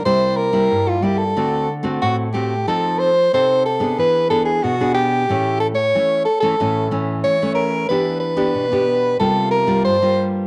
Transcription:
<<
  \new Staff \with { instrumentName = "Soprano saxophone" } { \time 4/4 \key a \phrygian \tempo 4 = 92 c''8 bes'8. f'16 g'16 a'8. r8 fis'8 g'8 | a'8 c''8 c''8 a'8 b'8 a'16 gis'16 fis'8 g'8~ | g'8 a'16 cis''8. a'16 a'8. r8 cis''8 bes'8 | b'8 b'4. a'8 bes'8 c''8. r16 | }
  \new Staff \with { instrumentName = "Nylon-string guitar" } { \time 4/4 \key a \phrygian << { <g bes e'>8. <g bes e'>8. <g bes e'>16 r16 <a c' fis'>8 r16 <a c' fis'>8. <a c' fis'>16 r16 | <c' ees' a'>8. r16 <c' ees' a'>8 r16 <b d' gis'>8. <b d' gis'>8. <b d' gis'>8. | <e a cis'>8. r16 <e a cis'>8 r16 <e a cis'>16 <e a cis'>8 <e a cis'>8. <e a cis'>8. | <b d' g'>8. <b d' g'>8 <b d' g'>8. <g bes f'>8. <g bes f'>8 <g bes f'>8. | } \\ { c4 g,4 d4 a,4 | f4 c4 e4 b,4 | a,4 e4 a,4 e4 | e4 b,4 c4 g,4 | } >> }
>>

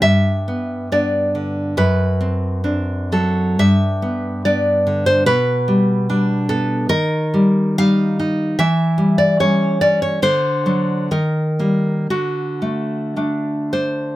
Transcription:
\new Staff \with { instrumentName = "Nylon-string guitar" } { \time 2/4 \key g \major \tempo 4 = 70 << { e''4 d''4 | b'4. a'8 | e''4 d''8. c''16 | b'4. a'8 |
\key d \phrygian bes'4 f''4 | e''8. d''16 cis''8 d''16 cis''16 | c''4 bes'4 | fis'4. c''8 | } \\ { g,8 b8 <b d'>8 d8 | fis,8 c'8 <c' d'>8 fis8 | g,8 b8 <b d'>8 d8 | b,8 g8 <g d'>8 b8 |
ees8 g8 <g ees'>8 ees'8 | e8 g8 <g cis'>8 cis'8 | d8 <fis d'>8 ees8 <g bes>8 | d8 a8 <a d'>8 d'8 | } >> }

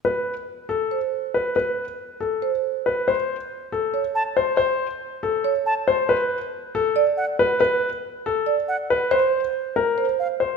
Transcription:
<<
  \new Staff \with { instrumentName = "Flute" } { \time 7/8 \key a \dorian \tempo 4 = 139 r2. r8 | r2. r8 | r2 r8 a''8 r8 | r2 r8 a''8 r8 |
r2 r8 fis''8 r8 | r2 r8 fis''8 r8 | r2 r8 f''8 r8 | }
  \new Staff \with { instrumentName = "Marimba" } { \time 7/8 \key a \dorian r2 c''8 r4 | r2 c''8 r4 | r2 cis''8 r4 | r2 cis''8 r4 |
r2 d''8 r4 | r2 d''8 r4 | c''8 r4. c''8 r4 | }
  \new Staff \with { instrumentName = "Grand piano" } { \time 7/8 \key a \dorian b'8 r4 a'8 r4 b'8 | b'8 r4 a'8 r4 b'8 | c''8 r4 a'8 r4 c''8 | c''8 r4 a'8 r4 c''8 |
b'8 r4 a'8 r4 b'8 | b'8 r4 a'8 r4 b'8 | c''8 r4 bes'8 r4 c''8 | }
>>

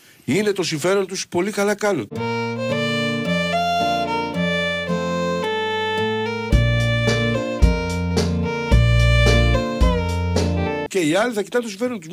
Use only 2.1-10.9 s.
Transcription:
<<
  \new Staff \with { instrumentName = "Fiddle" } { \time 4/4 \key bes \major \tempo 4 = 110 bes'8. c''16 d''4 d''8 f''4 bes'8 | d''4 c''4 a'4. bes'8 | d''4. c''8 bes'4 r8 bes'8 | d''4. c''8 bes'4 r16. g'32 a'8 | }
  \new Staff \with { instrumentName = "Steel-string acoustic guitar" } { \time 4/4 \key bes \major << { r4 <d bes d' f'>4 r4 <d bes d' f'>4 | r4 <f a c' f'>4 r2 | r4 <d bes d' f'>8 <d' f'>8 r4 <d bes d' f'>4 | r4 <d bes d' f'>4 r4 <d bes d' f'>4 | } \\ { bes,2 f,2 | f,2 g,4 a,4 | bes,2 f,2 | bes,2 f,2 | } >> }
  \new Staff \with { instrumentName = "Upright bass" } { \clef bass \time 4/4 \key bes \major r1 | r1 | bes,,2 f,2 | bes,,2 f,2 | }
  \new DrumStaff \with { instrumentName = "Drums" } \drummode { \time 4/4 r4 r4 r4 r4 | r4 r4 r4 r4 | <hh bd>8 hh8 <hh sn>4 <hh bd>8 hh8 <hh sn>4 | <hh bd>8 hh8 <hh sn>4 <hh bd>8 hh8 <hh sn>4 | }
>>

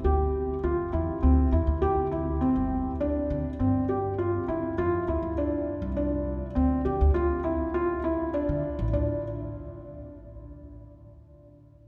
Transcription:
<<
  \new Staff \with { instrumentName = "Felt piano" } { \time 5/4 \key d \minor \tempo 4 = 101 g'4 f'8 e'8 c'8 e'8 g'8 e'8 c'4 | d'4 c'8 g'8 f'8 e'8 f'8 e'8 d'4 | d'4 c'8 g'8 f'8 e'8 f'8 e'8 d'4 | d'8 r1 r8 | }
  \new Staff \with { instrumentName = "Upright bass" } { \clef bass \time 5/4 \key d \minor d,8 r8 d,16 r16 e,16 r16 d,8 e,16 d,4. g,,8 r16 | d,8 d16 r16 g,4. d16 r16 f,8 d,16 d,8 r8 c,16~ | c,4 d,8 d16 d,16 d,8 r4. r16 d16 r16 a,,16 | d,8 r1 r8 | }
>>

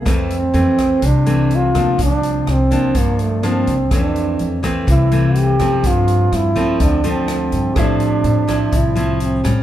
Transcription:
<<
  \new Staff \with { instrumentName = "Grand piano" } { \time 4/4 \key f \major \tempo 4 = 125 r1 | r1 | r1 | r1 |
<g' a' c'' e''>1 | }
  \new Staff \with { instrumentName = "Trombone" } { \time 4/4 \key f \major c'2 d'4 f'4 | d'4 c'4 bes8 a8 c'4 | d'4. r8 e'4 g'4 | f'4 e'4 d'8 c'8 c'4 |
d'2 e'4 c'4 | }
  \new Staff \with { instrumentName = "Nylon-string guitar" } { \time 4/4 \key f \major << { <e a c'>8 r8 <e a c'>4 r8 <e a c'>4 <f bes d'>8~ | <f bes d'>4. <f bes d'>4. <f bes d'>8 r8 | <e a c'>4. <e a c'>4 <e a c'>4 <f a c'>8~ | <f a c'>4. <f a c'>4 <f a c'>4. |
<f c' e'>4. <f c' e'>4 <f c' e'>4 <g des'>8 | } \\ { f,2 c2 | c2 g,2 | f,2 c2 | g,2 d2 |
a,2 a,2 | } >> }
  \new Staff \with { instrumentName = "Upright bass" } { \clef bass \time 4/4 \key f \major f,4 f,8 r8 c,4. d,8 | c,4 c,8 r8 g,4. c,8 | f,4 f,8 r8 c,4. ges,8 | g,4 g,8 r8 d,4. g,8 |
a,4 a,8 r8 c,4. a,8 | }
  \new DrumStaff \with { instrumentName = "Drums" } \drummode { \time 4/4 <hh bd ss>8 hh8 hh8 <hh bd ss>8 <hh bd>8 hh8 hh8 <hh bd ss>8 | <hh bd>8 hh8 <hh ss>8 <hh bd>8 <hh bd>8 hh8 <hh ss>8 <hh bd>8 | <hh bd ss>8 hh8 hh8 <hh bd ss>8 <hh bd>8 hh8 hh8 <hh bd ss>8 | <hh bd>8 hh8 <hh ss>8 <hh bd>8 <hh bd>8 hh8 <hh ss>8 <hh bd>8 |
<hh bd ss>8 hh8 hh8 <hh bd ss>8 <hh bd>8 hh8 hh8 <hh bd ss>8 | }
>>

